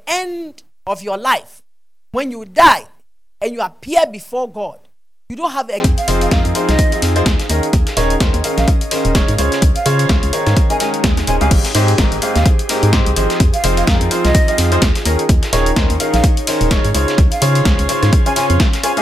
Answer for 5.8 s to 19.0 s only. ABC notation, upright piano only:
X:1
M:4/4
L:1/16
Q:"Swing 16ths" 1/4=127
K:Ab
V:1 name="Upright piano"
z2 [F,CEFAc]2 z2 [F,CEFAc]3 [F,CEFAe]2 [F,CEFAc] z2 [E,DEABe] z | z2 [E,DEABd] z [E,DEABc] z [E,DEABf]2 z2 [E,DEABc]2 [D,DEABd] z [D,DFAcd]2 | z2 [D,DFAcd]2 [D,F]2 [E,DEABd]3 [E,DEABe] [E,DEABe]2 z2 [DEABc] [A,,CEGAf]- | [A,,CEGAf] z [A,,CEGAc] z [A,,CEGAB] z [A,,CEGAf]2 z2 [A,,CEGAB]2 [A,,CEGAc] z [F,CEGAc]2 |
z2 [F,CEFAc]2 [F,EAB]2 [F,CEFAc]3 [F,CEFAe]2 [F,CEFAc] z2 [E,DEABe] z | z2 [E,DEABd] z [DEABc] z [E,DEABf]2 z2 [E,DEABc]2 [D,DEABd] z [D,DFAcd]2 | z2 [D,DFAcd]2 [D,DFc]2 [D,DFAcd]3 [D,DFAcd] [D,DFAcd]2 z2 [DFAcd] [A,,CEGAf] |]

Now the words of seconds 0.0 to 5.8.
end of your life, when you die and you appear before God, you don't have a